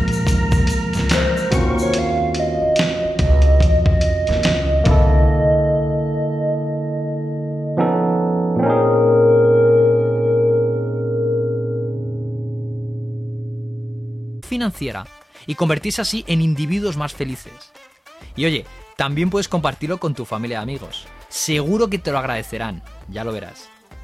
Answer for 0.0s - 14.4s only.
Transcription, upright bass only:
0, 0, Header, 1, 3, 480
1, 0, Start_track
1, 0, Key_signature, -5, "minor"
1, 0, Tempo, 833333
1, 1118, Time_signature, 4, 2, 24, 8
1, 8308, End_track
2, 0, Start_track
2, 0, Title_t, "Upright bass"
2, 0, Program_c, 0, 32
2, 0, Note_on_c, 0, 34, 89
2, 139, Note_off_c, 0, 34, 0
2, 157, Note_on_c, 0, 39, 96
2, 378, Note_off_c, 0, 39, 0
2, 546, Note_on_c, 0, 37, 96
2, 632, Note_off_c, 0, 37, 0
2, 880, Note_on_c, 0, 39, 106
2, 1482, Note_off_c, 0, 39, 0
2, 1840, Note_on_c, 0, 37, 98
2, 2059, Note_off_c, 0, 37, 0
2, 2077, Note_on_c, 0, 41, 98
2, 2298, Note_off_c, 0, 41, 0
2, 2469, Note_on_c, 0, 39, 100
2, 2553, Note_off_c, 0, 39, 0
2, 2563, Note_on_c, 0, 37, 93
2, 2781, Note_off_c, 0, 37, 0
2, 2803, Note_on_c, 0, 36, 117
2, 3021, Note_off_c, 0, 36, 0
2, 8308, End_track
3, 0, Start_track
3, 0, Title_t, "Muted upright bass strokes"
3, 1509, Note_on_c, 9, 29, 56
3, 1566, Note_off_c, 9, 29, 0
3, 1750, Note_on_c, 9, 29, 50
3, 1807, Note_off_c, 9, 29, 0
3, 8308, End_track
0, 0, End_of_file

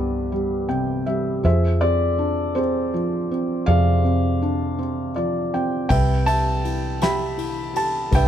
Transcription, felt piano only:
0, 0, Header, 1, 2, 480
1, 0, Start_track
1, 0, Key_signature, 0, "major"
1, 0, Tempo, 741656
1, 937, Time_signature, 6, 3, 24, 8
1, 5354, End_track
2, 0, Start_track
2, 0, Title_t, "Felt piano"
2, 0, Program_c, 0, 0
2, 0, Control_c, 0, 64, 127
2, 0, Note_on_c, 0, 43, 62
2, 0, Note_on_c, 0, 48, 55
2, 0, Note_on_c, 0, 55, 50
2, 0, Note_on_c, 0, 59, 47
2, 0, Note_on_c, 0, 64, 56
2, 0, Note_on_c, 0, 67, 54
2, 0, Note_on_c, 0, 71, 78
2, 0, Note_on_c, 0, 76, 100
2, 198, Note_off_c, 0, 55, 0
2, 208, Note_on_c, 0, 55, 58
2, 423, Note_off_c, 0, 71, 0
2, 433, Note_off_c, 0, 64, 0
2, 434, Note_off_c, 0, 67, 0
2, 443, Note_off_c, 0, 48, 0
2, 443, Note_on_c, 0, 48, 54
2, 445, Note_on_c, 0, 79, 63
2, 674, Note_off_c, 0, 79, 0
2, 681, Note_off_c, 0, 55, 0
2, 689, Note_off_c, 0, 76, 0
2, 689, Note_on_c, 0, 76, 68
2, 691, Note_on_c, 0, 55, 55
2, 909, Note_off_c, 0, 59, 0
2, 912, Note_off_c, 0, 43, 0
2, 916, Note_off_c, 0, 48, 0
2, 916, Note_off_c, 0, 76, 0
2, 927, Note_off_c, 0, 55, 0
2, 928, Note_on_c, 0, 53, 64
2, 936, Note_on_c, 0, 72, 67
2, 937, Note_on_c, 0, 76, 91
2, 940, Note_on_c, 0, 68, 67
2, 946, Control_c, 0, 64, 0
2, 1049, Control_c, 0, 64, 127
2, 1165, Note_off_c, 0, 68, 0
2, 1171, Note_on_c, 0, 74, 97
2, 1175, Note_on_c, 0, 68, 65
2, 1177, Note_on_c, 0, 60, 50
2, 1185, Note_off_c, 0, 76, 0
2, 1415, Note_on_c, 0, 62, 51
2, 1632, Note_off_c, 0, 72, 0
2, 1646, Note_off_c, 0, 60, 0
2, 1647, Note_off_c, 0, 68, 0
2, 1650, Note_on_c, 0, 72, 78
2, 1656, Note_on_c, 0, 60, 59
2, 1656, Note_on_c, 0, 68, 51
2, 1669, Note_off_c, 0, 74, 0
2, 1892, Note_off_c, 0, 53, 0
2, 1901, Note_on_c, 0, 53, 59
2, 2135, Note_off_c, 0, 60, 0
2, 2145, Note_on_c, 0, 60, 51
2, 2349, Note_off_c, 0, 72, 0
2, 2351, Note_off_c, 0, 62, 0
2, 2352, Note_off_c, 0, 68, 0
2, 2371, Note_on_c, 0, 77, 98
2, 2380, Note_on_c, 0, 48, 60
2, 2380, Note_on_c, 0, 68, 67
2, 2381, Note_on_c, 0, 74, 69
2, 2608, Note_off_c, 0, 60, 0
2, 2618, Note_on_c, 0, 60, 51
2, 2834, Note_off_c, 0, 53, 0
2, 2861, Note_on_c, 0, 62, 48
2, 3088, Note_off_c, 0, 60, 0
2, 3097, Note_on_c, 0, 60, 53
2, 3309, Note_off_c, 0, 77, 0
2, 3314, Note_off_c, 0, 68, 0
2, 3314, Note_off_c, 0, 74, 0
2, 3339, Note_on_c, 0, 74, 63
2, 3342, Note_on_c, 0, 53, 52
2, 3562, Note_off_c, 0, 74, 0
2, 3578, Note_off_c, 0, 60, 0
2, 3585, Note_on_c, 0, 79, 66
2, 3588, Note_on_c, 0, 60, 53
2, 3794, Note_off_c, 0, 48, 0
2, 3795, Note_off_c, 0, 62, 0
2, 3803, Note_off_c, 0, 79, 0
2, 3806, Note_off_c, 0, 53, 0
2, 3813, Note_on_c, 0, 79, 99
2, 3816, Note_off_c, 0, 60, 0
2, 3817, Note_on_c, 0, 48, 57
2, 3824, Note_on_c, 0, 76, 63
2, 3827, Note_on_c, 0, 71, 66
2, 3828, Control_c, 0, 64, 0
2, 3945, Control_c, 0, 64, 127
2, 4039, Note_off_c, 0, 79, 0
2, 4053, Note_off_c, 0, 76, 0
2, 4054, Note_on_c, 0, 81, 109
2, 4063, Note_on_c, 0, 76, 70
2, 4064, Note_on_c, 0, 55, 49
2, 4300, Note_on_c, 0, 64, 45
2, 4517, Note_off_c, 0, 71, 0
2, 4535, Note_on_c, 0, 67, 57
2, 4540, Note_off_c, 0, 76, 0
2, 4545, Note_on_c, 0, 83, 91
2, 4548, Note_on_c, 0, 79, 64
2, 4550, Note_on_c, 0, 76, 66
2, 4551, Note_off_c, 0, 81, 0
2, 4764, Note_off_c, 0, 64, 0
2, 4773, Note_on_c, 0, 64, 54
2, 4996, Note_off_c, 0, 55, 0
2, 4998, Note_off_c, 0, 67, 0
2, 5007, Note_on_c, 0, 67, 53
2, 5026, Note_on_c, 0, 81, 85
2, 5036, Note_off_c, 0, 83, 0
2, 5232, Note_off_c, 0, 48, 0
2, 5238, Note_off_c, 0, 76, 0
2, 5238, Note_off_c, 0, 79, 0
2, 5250, Note_on_c, 0, 43, 61
2, 5269, Note_off_c, 0, 81, 0
2, 5274, Note_on_c, 0, 79, 103
2, 5278, Note_on_c, 0, 71, 71
2, 5279, Note_on_c, 0, 76, 72
2, 5354, Note_off_c, 0, 43, 0
2, 5354, Note_off_c, 0, 64, 0
2, 5354, Note_off_c, 0, 67, 0
2, 5354, Note_off_c, 0, 71, 0
2, 5354, Note_off_c, 0, 76, 0
2, 5354, Note_off_c, 0, 79, 0
2, 5354, End_track
0, 0, End_of_file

